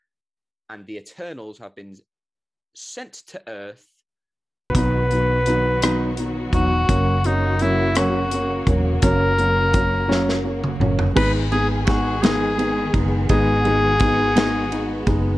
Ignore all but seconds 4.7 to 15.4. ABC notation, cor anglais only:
X:1
M:6/8
L:1/8
Q:3/8=56
K:G#m
V:1 name="Cor anglais"
B4 z F- | F D E F2 z | A4 z2 | B G F G2 z |
G4- G z |]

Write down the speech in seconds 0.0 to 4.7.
and the Eternals have been sent to Earth